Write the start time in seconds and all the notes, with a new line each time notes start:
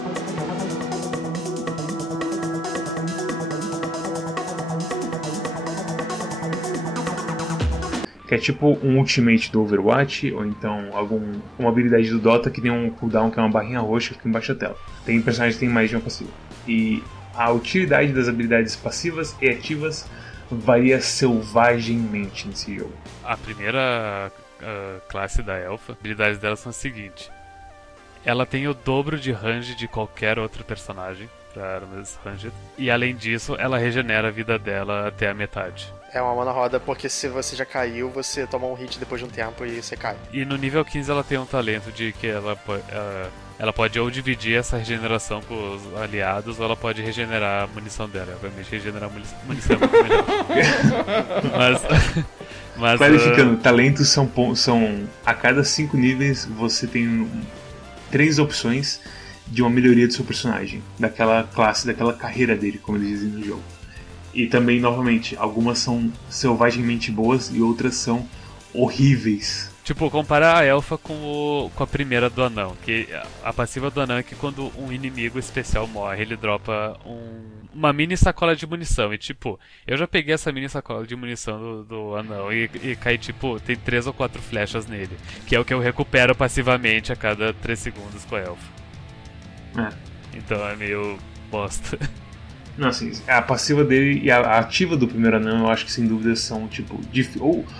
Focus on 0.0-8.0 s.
Already playing: E3 B3 E4 B4 F#5, riser
0.05 F#3
0.15 G3, cross-stick, shaker
0.27 G3, shaker
0.38 D#3, cross-stick, shaker
0.49 F#3
0.59 G3, shaker
0.70 E3 E4, closed hi-hat, shaker
0.81 E3, cross-stick, shaker
0.92 F#4, open hi-hat
1.02 F#3, closed hi-hat, shaker
1.13 D#3, cross-stick, closed hi-hat, shaker
1.24 E3, shaker
1.35 G3, cross-stick, open hi-hat
1.45 F#4, closed hi-hat, shaker
1.56 F#3, closed hi-hat, shaker
1.67 E3, cross-stick, shaker
1.78 D#3, open hi-hat
1.89 B3, cross-stick, closed hi-hat, shaker
2.00 D#3, closed hi-hat, shaker
2.10 E3, shaker
2.21 E4, cross-stick, open hi-hat
2.32 G3, closed hi-hat, shaker
2.43 E3, cross-stick, closed hi-hat, shaker
2.54 E3, shaker
2.64 F#4, open hi-hat
2.75 F#3, cross-stick, closed hi-hat, shaker
2.86 D#3, closed hi-hat, shaker
2.96 E3, cross-stick, shaker
3.07 G3, open hi-hat
3.18 F#4, closed hi-hat, shaker
3.29 F#3, cross-stick, closed hi-hat, shaker
3.40 E3, shaker
3.51 D#3, cross-stick, open hi-hat
3.61 B3, open hi-hat, shaker
3.72 D#3, closed hi-hat, shaker
3.83 E3, cross-stick, shaker
3.94 E4, open hi-hat
4.04 G3, cross-stick, closed hi-hat, shaker
4.15 E3 A3, closed hi-hat, shaker
4.26 E3, shaker
4.37 F#4, cross-stick, open hi-hat
4.48 F#3, closed hi-hat, shaker
4.58 D#3, cross-stick, closed hi-hat, shaker
4.69 E3, shaker
4.80 G3, open hi-hat
4.90 F#4, cross-stick, closed hi-hat, shaker
5.01 F#3, closed hi-hat, shaker
5.12 E3, cross-stick, shaker
5.23 D#3, open hi-hat
5.34 B3, closed hi-hat, shaker
5.45 D#3, cross-stick, closed hi-hat, shaker
5.56 E3, shaker
5.66 E4, cross-stick, open hi-hat
5.77 G3, closed hi-hat, shaker
5.88 E3, closed hi-hat, shaker
5.99 E3, cross-stick, shaker
6.10 F#4, open hi-hat
6.20 F#3, cross-stick, closed hi-hat, shaker
6.31 D#3, closed hi-hat, shaker
6.42 E3, shaker
6.53 G3, cross-stick, open hi-hat
6.64 F#4, closed hi-hat, shaker
6.74 F#3, cross-stick, closed hi-hat, shaker
6.85 E3, shaker
6.96 B3, open hi-hat
7.06 F#3, cross-stick, open hi-hat, shaker
7.18 F#4, closed hi-hat, shaker
7.28 E3, cross-stick, shaker
7.39 E3, open hi-hat
7.50 E3, closed hi-hat, shaker
7.61 E3 E4, kick, snare, closed hi-hat, riser, shaker
7.71 E3, shaker
7.82 F#4, open hi-hat
7.93 F#3, snare, closed hi-hat, shaker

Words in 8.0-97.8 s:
Que é tipo um ultimate do Overwatch, ou então algum, uma habilidade do Dota que tem um cooldown que é uma barrinha roxa que fica embaixo da tela. Tem personagens que tem mais de uma passiva. E a utilidade das habilidades passivas e ativas varia selvagemmente nesse jogo. A primeira ah, classe da Elfa, as habilidades dela são as seguintes. Ela tem o dobro de range de qualquer outro personagem para armas ranged. E além disso, ela regenera a vida dela até a metade. É uma mana roda porque se você já caiu, você toma um hit depois de um tempo e você cai. E no nível 15 ela tem um talento de que ela, ela, ela pode ou dividir essa regeneração com os aliados, ou ela pode regenerar a munição dela. Obviamente regenerar a muni- munição é muito melhor. mas. mas Clarificando, talentos são, são. A cada cinco níveis você tem três opções de uma melhoria do seu personagem, daquela classe, daquela carreira dele, como eles dizem no jogo. E também, novamente, algumas são selvagemmente boas e outras são horríveis. Tipo, comparar a elfa com, o- com a primeira do anão. Que a- passiva do anão é que quando um inimigo especial morre, ele dropa um- uma mini sacola de munição. E tipo, eu já peguei essa mini sacola de munição do, do anão e, e caí, tipo, tem três ou quatro flechas nele. Que é o que eu recupero passivamente a cada 3 segundos com a elfa. É. Então é meio bosta. Não, assim, a passiva dele e a, a ativa do primeiro anão, eu acho que sem dúvida são, tipo, dif- ou,